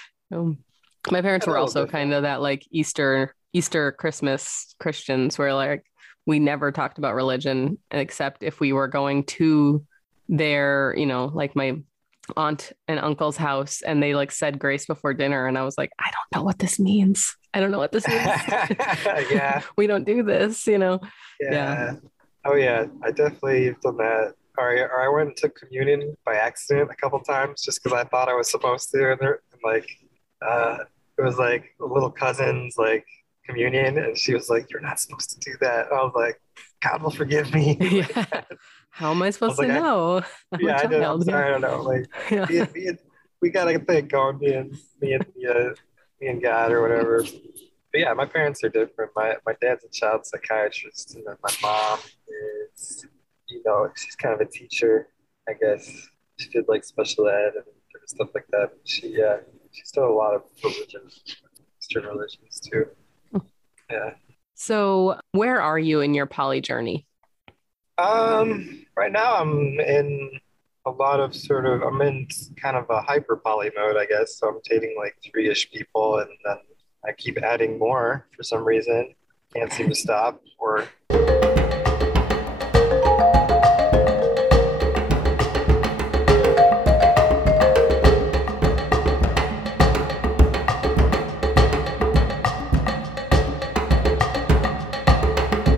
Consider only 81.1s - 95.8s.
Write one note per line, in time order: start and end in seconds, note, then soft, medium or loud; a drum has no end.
81.12 81.28 A#4 medium
81.12 djembe tone loud
81.12 djembe tone medium
81.12 shekere soft
81.28 81.41 C5 medium
81.28 cowbell soft
81.28 djembe slap soft
81.28 djembe tone medium
81.42 81.97 C5 medium
81.42 bombo rim medium
81.42 djembe slap medium
81.42 high conga medium
81.42 shekere soft
81.56 bombo low medium
81.56 djembe slap medium
81.56 low conga medium
81.56 djembe bass medium
81.71 cowbell soft
81.86 bombo rim medium
81.86 high conga soft
81.86 djembe tone medium
81.86 shekere medium
82.00 cowbell soft
82.00 djembe tone medium
82.15 bombo low medium
82.15 djembe slap medium
82.15 low conga medium
82.15 djembe bass medium
82.30 bombo rim medium
82.30 cowbell soft
82.30 djembe slap medium
82.30 high conga medium
82.30 djembe bass soft
82.46 bombo rim soft
82.46 djembe slap soft
82.46 high conga soft
82.60 bombo rim soft
82.60 cowbell soft
82.60 djembe slap medium
82.60 shekere soft
82.74 82.88 A#4 medium
82.74 bombo rim medium
82.74 bombo low medium
82.74 cowbell medium
82.74 djembe slap medium
82.74 low conga medium
82.74 djembe bass medium
82.74 shekere medium
82.89 83.02 C5 medium
82.89 bombo rim soft
82.89 high conga soft
82.89 djembe tone medium
83.03 83.13 G#5 medium
83.03 83.05 A#5 medium
83.03 bombo rim soft
83.03 cowbell soft
83.03 djembe slap soft
83.03 djembe tone medium
83.19 83.35 F5 medium
83.19 bombo rim medium
83.19 high conga medium
83.34 83.48 G#5 medium
83.34 bombo low medium
83.34 cowbell soft
83.34 djembe slap medium
83.34 low conga medium
83.34 djembe bass medium
83.49 83.61 F5 medium
83.49 cowbell soft
83.49 high conga soft
83.49 djembe tone medium
83.63 83.78 F5 medium
83.63 bombo rim medium
83.63 high conga soft
83.63 shekere medium
83.78 83.93 D#5 medium
83.78 bombo rim soft
83.78 cowbell soft
83.78 high conga soft
83.78 djembe tone medium
83.92 84.17 C5 medium
83.92 bombo low medium
83.92 djembe slap medium
83.92 djembe tone medium
83.92 low conga medium
83.92 djembe bass medium
83.92 shekere soft
84.07 bombo rim medium
84.07 cowbell soft
84.07 djembe slap soft
84.07 high conga medium
84.19 84.37 A#4 medium
84.19 84.22 C5 medium
84.19 bombo rim soft
84.23 high conga soft
84.23 shekere soft
84.37 84.51 C5 medium
84.37 cowbell soft
84.51 85.07 A#4 medium
84.51 bombo rim medium
84.51 bombo low medium
84.51 cowbell medium
84.51 djembe slap medium
84.51 low conga medium
84.51 djembe bass medium
84.51 shekere medium
84.66 bombo rim soft
84.66 high conga soft
84.80 bombo rim soft
84.80 cowbell soft
84.80 djembe slap soft
84.80 djembe tone loud
84.95 bombo rim medium
84.95 djembe slap medium
84.95 high conga medium
85.10 bombo low medium
85.10 djembe slap medium
85.10 low conga medium
85.10 djembe bass medium
85.25 cowbell soft
85.25 djembe tone loud
85.25 high conga soft
85.39 bombo rim loud
85.39 djembe slap medium
85.39 high conga soft
85.39 shekere medium
85.54 bombo rim soft
85.54 cowbell medium
85.54 djembe slap medium
85.54 high conga soft
85.54 djembe tone medium
85.68 bombo low medium
85.68 djembe tone loud
85.68 low conga medium
85.68 shekere soft
85.83 bombo rim medium
85.83 cowbell soft
85.83 djembe slap medium
85.83 djembe slap soft
85.83 high conga medium
85.98 bombo rim soft
85.98 djembe slap medium
85.98 high conga soft
86.14 cowbell soft
86.14 djembe tone medium
86.28 86.33 G#4 medium
86.28 bombo rim medium
86.28 bombo low medium
86.28 cowbell medium
86.28 djembe slap medium
86.28 low conga medium
86.28 djembe bass medium
86.28 shekere medium
86.39 86.43 C5 medium
86.43 86.58 A#4 medium
86.43 bombo rim soft
86.43 djembe slap medium
86.43 high conga soft
86.43 djembe tone medium
86.57 86.88 F5 loud
86.57 bombo rim soft
86.57 cowbell soft
86.57 djembe slap soft
86.71 bombo rim medium
86.71 high conga medium
86.86 86.93 D#5 medium
86.86 bombo low loud
86.86 cowbell soft
86.86 djembe slap medium
86.86 low conga medium
86.86 djembe bass medium
87.00 87.16 F5 medium
87.00 cowbell soft
87.00 djembe slap medium
87.00 high conga soft
87.16 87.45 D#5 medium
87.16 bombo rim loud
87.16 djembe slap medium
87.16 high conga soft
87.16 shekere medium
87.31 bombo rim soft
87.31 djembe tone medium
87.31 high conga soft
87.32 djembe tone medium
87.45 87.55 D#5 medium
87.45 bombo low medium
87.45 djembe slap medium
87.45 low conga medium
87.45 djembe bass medium
87.45 shekere soft
87.56 87.60 D#5 medium
87.56 bombo rim medium
87.61 87.75 C5 medium
87.61 cowbell soft
87.61 djembe slap medium
87.61 djembe slap soft
87.61 high conga medium
87.75 88.03 A#4 medium
87.75 bombo rim soft
87.75 djembe slap medium
87.75 high conga soft
87.75 shekere soft
87.90 cowbell soft
87.90 djembe tone medium
88.04 89.47 G#4 medium
88.04 bombo rim medium
88.04 bombo low medium
88.04 cowbell medium
88.04 djembe slap medium
88.04 djembe tone loud
88.04 low conga medium
88.04 djembe bass medium
88.04 shekere medium
88.19 djembe slap soft
88.19 high conga soft
88.19 djembe tone medium
88.33 bombo rim soft
88.33 cowbell soft
88.33 djembe tone loud
88.48 bombo rim medium
88.48 high conga medium
88.48 shekere soft
88.62 bombo low medium
88.62 cowbell soft
88.62 djembe slap medium
88.62 djembe tone loud
88.62 low conga medium
88.62 djembe bass medium
88.78 cowbell soft
88.92 bombo rim loud
88.92 djembe tone loud
88.92 high conga soft
88.92 shekere medium
89.06 bombo rim soft
89.06 cowbell soft
89.06 djembe tone loud
89.06 low conga soft
89.09 djembe tone medium
89.21 bombo rim soft
89.21 bombo low medium
89.21 djembe slap medium
89.21 low conga soft
89.21 djembe bass medium
89.36 bombo rim medium
89.36 cowbell soft
89.36 djembe slap loud
89.36 djembe slap soft
89.36 low conga medium
89.51 high conga medium
89.65 cowbell soft
89.65 high conga medium
89.65 shekere soft
89.80 bombo rim loud
89.80 bombo low loud
89.80 cowbell medium
89.80 djembe slap medium
89.80 djembe tone loud
89.80 low conga medium
89.80 djembe bass medium
89.80 shekere medium
89.95 bombo rim soft
89.95 djembe slap medium
89.95 djembe tone medium
89.95 high conga soft
90.10 bombo rim soft
90.10 cowbell medium
90.10 djembe slap soft
90.24 bombo rim medium
90.24 high conga medium
90.24 djembe tone medium
90.39 bombo low loud
90.39 djembe slap medium
90.39 djembe tone loud
90.39 djembe bass medium
90.39 low conga medium
90.54 cowbell medium
90.54 djembe slap medium
90.54 high conga soft
90.68 bombo rim loud
90.68 high conga soft
90.68 shekere medium
90.82 cowbell medium
90.82 high conga soft
90.82 djembe tone medium
90.97 bombo low loud
90.97 djembe slap medium
90.97 djembe tone loud
90.97 low conga medium
90.97 djembe bass medium
90.97 shekere soft
91.12 bombo rim medium
91.12 cowbell medium
91.12 djembe slap medium
91.12 djembe slap soft
91.12 high conga medium
91.28 bombo rim soft
91.28 shekere soft
91.43 cowbell soft
91.43 djembe tone medium
91.56 bombo rim loud
91.56 bombo low loud
91.56 cowbell medium
91.56 djembe slap medium
91.56 djembe tone loud
91.56 low conga medium
91.56 djembe bass medium
91.56 shekere medium
91.71 bombo rim soft
91.71 djembe slap medium
91.71 high conga soft
91.71 djembe tone medium
91.86 bombo rim soft
91.86 cowbell soft
91.86 djembe slap soft
92.00 bombo rim medium
92.00 high conga medium
92.00 djembe tone medium
92.14 bombo low loud
92.14 cowbell medium
92.14 djembe slap medium
92.14 low conga medium
92.14 djembe bass medium
92.29 cowbell soft
92.29 high conga soft
92.44 bombo rim loud
92.44 high conga soft
92.44 shekere medium
92.58 bombo rim soft
92.58 high conga soft
92.58 djembe tone medium
92.72 bombo low medium
92.72 djembe slap medium
92.72 low conga medium
92.72 djembe bass medium
92.72 shekere soft
92.87 bombo rim medium
92.87 cowbell medium
92.87 djembe slap soft
92.87 high conga medium
93.02 bombo rim soft
93.02 high conga soft
93.02 shekere soft
93.17 cowbell soft
93.31 bombo rim medium
93.31 bombo low medium
93.31 cowbell medium
93.31 djembe slap medium
93.31 djembe tone loud
93.31 low conga medium
93.31 djembe bass medium
93.31 shekere medium
93.46 bombo rim soft
93.46 high conga soft
93.46 djembe tone medium
93.61 bombo rim soft
93.61 cowbell soft
93.61 djembe slap soft
93.76 bombo rim medium
93.76 djembe slap medium
93.76 high conga medium
93.91 bombo low medium
93.91 cowbell medium
93.91 djembe slap medium
93.91 low conga medium
93.91 djembe bass medium
94.05 cowbell medium
94.05 high conga soft
94.05 djembe tone loud
94.20 bombo rim loud
94.20 high conga soft
94.20 shekere medium
94.35 bombo rim soft
94.35 cowbell medium
94.35 djembe tone medium
94.35 high conga soft
94.49 bombo low loud
94.49 djembe slap medium
94.49 low conga medium
94.49 djembe bass medium
94.49 shekere soft
94.64 bombo rim medium
94.64 cowbell medium
94.64 djembe slap soft
94.64 high conga medium
94.79 bombo rim soft
94.79 high conga soft
94.79 shekere soft
94.93 cowbell medium
95.07 bombo rim loud
95.07 bombo low loud
95.07 cowbell medium
95.07 djembe slap medium
95.07 low conga medium
95.07 djembe bass medium
95.07 shekere medium
95.23 bombo rim soft
95.23 high conga soft
95.23 djembe tone loud
95.37 cowbell medium
95.37 djembe slap medium
95.52 bombo rim medium
95.52 djembe slap medium
95.52 high conga medium
95.54 djembe slap soft
95.66 bombo low loud
95.66 cowbell medium
95.66 djembe tone medium
95.66 low conga medium
95.66 djembe bass medium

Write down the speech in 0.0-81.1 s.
Um, my parents were also kind of that like Easter, Easter, Christmas Christians where like we never talked about religion except if we were going to their, you know, like my aunt and uncle's house and they like said grace before dinner. And I was like, I don't know what this means. I don't know what this means. yeah, we don't do this, you know? yeah, Yeah. Oh yeah, I definitely have done that. Or I, or I went took communion by accident a couple times just because I thought I was supposed to, and, and like uh, it was like a little cousin's like communion, and she was like, "You're not supposed to do that." I was like, "God will forgive me." yeah. How am I supposed like, to I- know? I'm yeah, I, did, I'm sorry, I don't know. Like, Yeah. me me and, we got a thing going, me and me and me, uh, me and God or whatever. But yeah, my parents are different. My my dad's a child psychiatrist, and then my mom is, you know, she's kind of a teacher, I guess. She did like special ed and stuff like that. But she, yeah, she's done a lot of religion, Eastern religions too. Yeah. So, where are you in your poly journey? Um, right now I'm in a lot of sort of I'm in kind of a hyper poly mode, I guess. So I'm dating like three ish people, and then I keep adding more for some reason. Can't seem to stop, or